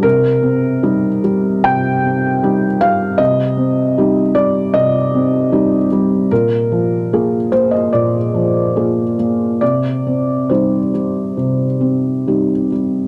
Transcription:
<<
  \new Staff \with { instrumentName = "Felt piano" } { \time 4/4 \key c \minor \tempo 4 = 75 bes'2 g''4. f''8 | ees''4. d''8 ees''2 | bes'4. c''16 ees''16 d''2 | d''4 c''2~ c''8 r8 | }
  \new Staff \with { instrumentName = "Felt piano" } { \time 4/4 \key c \minor c8 c'8 <g ees' g'>8 g8 c8 c'8 <g ees' g'>8 g8 | c8 c'8 <g ees' g'>8 g8 c8 c'8 <g ees' g'>8 g8 | bes,8 f8 <bes f' aes'>8 bes8 bes,8 f8 <bes f' aes'>8 bes8 | c8 c'8 <g ees' g'>8 g8 c8 c'8 <g ees' g'>8 g8 | }
>>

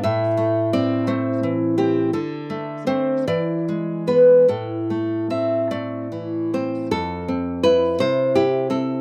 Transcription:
\new Staff \with { instrumentName = "Nylon-string guitar" } { \time 6/8 \key a \minor \tempo 4. = 55 << { e''4 d''8 c''8 r8 g'8 | a'4 c''8 d''4 b'8 | a'4 e''8 d''4 c''8 | a'4 b'8 c''8 g'8 a'8 | } \\ { a,8 a8 c'8 a8 e8 c'8 | d8 a8 <a c'>8 e8 gis8 <gis b>8 | a,8 a8 c'8 a8 e8 c'8 | f,8 c'8 e'8 c8 e'8 c'8 | } >> }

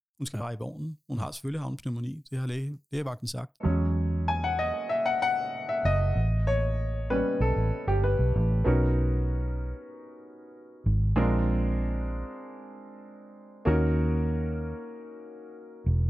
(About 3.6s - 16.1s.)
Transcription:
<<
  \new Staff \with { instrumentName = "Grand piano" } { \time 4/4 \key b \major \tempo 4 = 96 a'16 r8. gis''16 fis''16 dis''8 e''16 fis''16 fis''8. e''16 dis''8~ | dis''8 cis''4 b'8 a'8. g'16 b'4 | <b cis' dis' fis' ais'>1 | <gis c' d' eis' ais'>1 |
<ais cis' dis' fis' ais'>1 | }
  \new Staff \with { instrumentName = "Grand piano" } { \time 4/4 \key b \major <fis gis cis'>1 | r4. <g b cis'>8 r2 | r1 | r1 |
r1 | }
  \new Staff \with { instrumentName = "Fingered electric bass" } { \clef bass \time 4/4 \key b \major e,4.~ e,16 r4. r16 fis,,8 | a,,4.~ a,,16 r16 b,,16 a,,16 r16 g,,8 b,,16 a,,8 | b,,4.~ b,,16 r4. r16 gis,,8 | ais,,4.~ ais,,16 r2 r16 |
dis,4.~ dis,16 r4. r16 e,,8 | }
>>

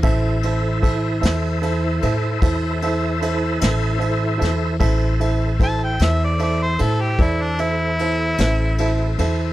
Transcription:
<<
  \new Staff \with { instrumentName = "Harmonica" } { \time 12/8 \key a \minor \tempo 4. = 50 r1. | r4 a''16 g''16 e''16 d''16 d''16 c''16 a'16 g'16 e'16 d'16 e'2 r8 | }
  \new Staff \with { instrumentName = "Tonewheel organ" } { \time 12/8 \key a \minor <e' a' c'' e''>1. | <a' c'' e''>1. | }
  \new Staff \with { instrumentName = "Grand piano" } { \time 12/8 \key a \minor <e' a' c'' e''>8 <e' a' c'' e''>8 <e' a' c'' e''>8 <e' a' c'' e''>8 <e' a' c'' e''>8 <e' a' c'' e''>8 <e' a' c'' e''>8 <e' a' c'' e''>8 <e' a' c'' e''>8 <e' a' c'' e''>8 <e' a' c'' e''>8 <e' a' c'' e''>8 | <e' a' c'' e''>8 <e' a' c'' e''>8 <e' a' c'' e''>8 <e' a' c'' e''>8 <e' a' c'' e''>8 <e' a' c'' e''>8 <e' a' c'' d''>8 <e' a' c'' e''>8 <e' a' c'' e''>8 <e' a' c'' e''>8 <e' a' c'' e''>8 <e' a' c'' e''>8 | }
  \new Staff \with { instrumentName = "Upright bass" } { \clef bass \time 12/8 \key a \minor a,,4. e,4 a,8 e,4. a,,4 e,8 | a,,4. e,4 a,8 e,4. a,,4 e,8 | }
  \new DrumStaff \with { instrumentName = "Drums" } \drummode { \time 12/8 <bd cymr>8 cymr8 <bd cymr>8 <cymr sn>8 cymr8 cymr8 <bd cymr>8 cymr8 cymr8 <cymr sn>8 cymr8 <cymr sn>8 | <bd cymr>8 cymr8 <bd cymr>8 <cymr sn>8 cymr8 cymr8 <bd cymr>8 cymr8 cymr8 <cymr sn>8 cymr8 cymr8 | }
>>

